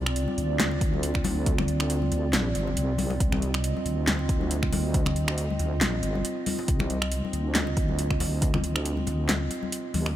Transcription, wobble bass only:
Already playing: C2
0.38 D2
2.12 D2
2.33 A#1
2.55 G1
2.77 C2
2.99 C2
3.20 C2
3.86 D2
5.59 D2
5.81 A#1
6.03 G1
6.68 C2
7.33 D2
9.07 D2
9.94 D#2

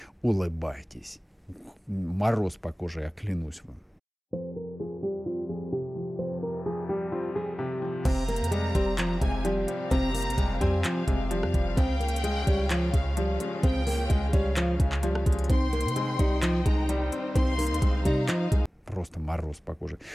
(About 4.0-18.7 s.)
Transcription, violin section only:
8.05 A#5
9.22 G#5
9.91 A#5
10.61 G#5
11.77 G5
12.94 F5
13.64 G5
14.33 F5
15.50 C6
16.66 A#5
17.36 C6
18.05 A#5

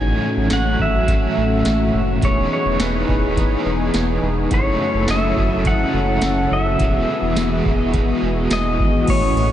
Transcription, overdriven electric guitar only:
Already playing: A2 E3 F#3 A3 C#4 F#4
0.50 F#3 A3 C#4 F#4
1.07 A2 E3 F#3 A3 C#4
1.11 F#4
2.22 E3 B3 D#4 G#4
2.79 E3 B3 D#4 G#4
3.07 B3 D#4 G#4
3.35 E3 B3 D#4
3.39 G#4
4.51 F#2 C#3 E3 A3 C#4 F#4
5.08 E3 A3 C#4 F#4
5.36 E3 A3 C#4 F#4
5.64 F#2 C#3 E3 A3 C#4
5.69 F#4
6.79 E3 G#3 B3 E4 F#4
7.36 G#3 B3 E4 F#4
7.65 B3 E4 F#4
7.92 E3 G#3 B3 E4
7.97 F#4

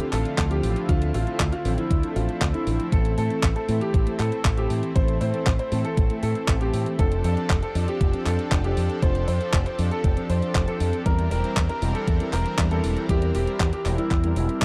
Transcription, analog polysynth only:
0.00 F3 C4 D4 A4
0.51 F3 C4 D4 A4
0.89 F3 C4 D4 A4
1.27 F3 C4 D4 A4
1.65 F3 C4 D4 A4
2.03 F3 C4 D4 A4
2.54 F3 C4 D4 A4
2.92 E3 A3 C4 A4
3.30 E3 A3 C4 A4
3.68 E3 A3 C4 A4
4.07 E3 A3 C4 A4
4.57 E3 A3 C4 A4
4.96 E3 A3 C4 A4
5.34 E3 A3 C4 A4
5.72 E3 A3 C4 A4
6.10 E3 A3 C4 A4
6.61 E3 A3 C4 A4
6.99 F3 C4 D4 A4
7.37 F3 C4 D4 A4
7.75 F3 C4 D4 A4
8.13 F3 C4 D4 A4
8.64 F3 C4 D4 A4
9.02 F3 C4 D4 A4
9.41 F3 C4 D4 A4
9.79 F3 C4 D4 A4
10.17 F3 C4 D4 A4
10.68 F3 C4 D4 A4
11.06 G3 C4 E4 A#4
11.44 G3 C4 E4 A#4
11.82 G3 C4 E4 A#4
12.20 G3 C4 E4 A#4
12.71 G3 C4 E4 A#4
13.09 G3 C4 E4 A#4
13.47 G3 C4 E4 A#4
13.85 G3 C4 E4 A#4
14.24 G3 C4 E4 A#4

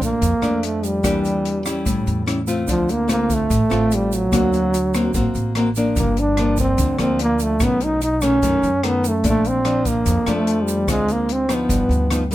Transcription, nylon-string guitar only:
Already playing: A#2 F3 A3 D4
0.22 F2
0.42 F3 A3 D4
1.03 E3 A#3 D4 G4
1.66 G3 C#4 E4
1.85 A2
2.26 G3 C#4 E4
2.47 A3 C4 F4
2.67 D3
3.08 A3 C4 F4
3.50 A2
3.70 A3 C4 F4
4.32 D3 A#3 C4 F#4
4.94 A#3 C4 F#4
5.14 A#3 C4 F#4
5.57 A#3 C4 F#4
5.77 F3 A#3 D4
5.97 G2
6.38 F3 A#3 D4
6.79 D3
6.99 F3 A#3 D4
7.61 B2 D#3 A3 C#4
8.22 D#3 A3 C#4
8.43 F#2 D#3 A3 C#4
8.84 D#3 A3 C#4
9.23 A#2 F3 A3 D4
9.64 F3 D4
10.06 F2
10.27 F3 A3 D4
10.88 D3 G#3 C4 F4
11.49 F3 B3 D#4
11.69 G2
12.11 F3 B3 D#4
12.31 G3

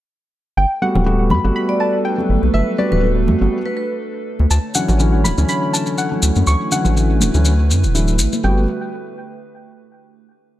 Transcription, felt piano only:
0.82 G3 A3 B3 F#4
1.06 G3 A3 B3 F#4
1.44 G3 A3 B3 F#4
2.18 F#3 G3 A3 B3
2.79 G3 A3 B3 F#4
3.03 G3 A3 B3 F#4
3.41 G3 A3 B3 F#4
4.75 D3 E3 F#3 C#4
5.00 D3 E3 F#3 C#4
5.38 D3 E3 F#3 C#4
6.12 D3 E3 F#3 C#4
6.72 D3 E3 F#3 C#4
6.96 D3 E3 F#3 C#4
7.34 D3 E3 F#3 C#4
7.95 D3 E3 F#3 E4
8.44 G3 A3 B3 F#4

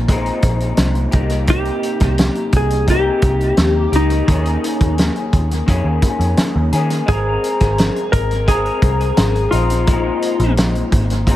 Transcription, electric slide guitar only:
1.50 G4
2.57 G#4
2.90 G4
3.96 D#4
7.09 G#4
8.12 A#4
8.48 G#4
9.51 F4

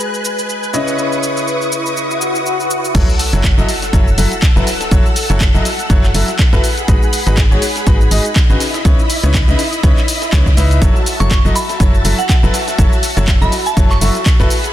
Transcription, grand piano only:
Already playing: G#3 F#4 G#4 B4 D#5
0.73 C#3 E4 B4 C#5 D#5
2.95 F#3 E4 F#4 A4 C#5
3.33 F#3 E4 F#4 A4 C#5
3.58 F#3 E4 F#4 A4 D#5
3.93 F#3 E4 F#4 A4 C#5
4.18 F#3 E4 F#4 A4 E5
4.56 F#3 E4 F#4 A4 B4
4.91 F#3 E4 F#4 A4 C#5
5.30 F#3 E4 F#4 A4 C#5
5.54 F#3 E4 F#4 A4 D#5
5.90 F#3 E4 F#4 A4 C#5
6.15 F#3 E4 F#4 A4 E5
6.53 E4 F#4 A4 B4
6.88 G#3 D#4 F#4 G#4 B4
7.27 G#3 D#4 F#4 G#4 B4
7.51 G#3 D#4 F#4 G#4 C#5
7.87 G#3 D#4 F#4 G#4 B4
8.11 G#3 D#4 F#4 G#4 D#5
8.50 C#3 D#4 F#4 G#4 B4
8.85 C#3 D#4 E4 B4 C#5
9.23 C#3 D#4 E4 B4 C#5
9.48 C#3 D#4 E4 B4 D#5
9.83 C#3 D#4 E4 B4 C#5
10.33 C#3 D#4 E4 B4 C#5
10.57 D#4 E4 B4 E5
10.82 F#3 E4 F#4 A4 C#5
11.20 F#3 E4 F#4 A4 C#5
11.45 F#3 E4 F#4 A4 D#5
11.80 F#3 E4 F#4 A4 C#5
12.05 F#3 E4 F#4 A4 E5
12.43 F#3 E4 F#4 A4 B4
12.79 F#3 E4 F#4 A4 C#5
13.17 F#3 E4 F#4 A4 C#5
13.41 F#3 E4 F#4 A4 D#5
13.77 F#3 E4 F#4 A4 C#5
14.01 F#3 E4 F#4 A4 E5
14.40 E4 F#4 A4 B4

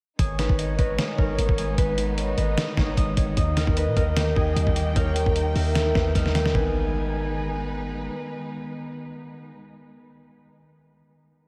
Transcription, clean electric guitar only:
0.19 D#3
0.39 D#4
0.58 D#5
0.79 D#5
0.99 D#3
1.19 D#4
1.39 G#3
1.59 D#3
1.78 D#3
1.98 D#4
2.18 D#5
2.38 D#5
2.57 D#3
2.77 D#4
2.98 G#3
3.18 D#3
3.37 D#3
3.57 D#4
3.77 D#5
3.96 D#5
4.17 D#3
4.36 D#4
4.56 G3
4.76 D#3
4.96 D#3
5.15 G4
5.36 A#4
5.76 D#3
5.95 D#4
6.15 G3
6.35 D#3
6.49 D#3 G#3
6.57 B3
6.61 D#4

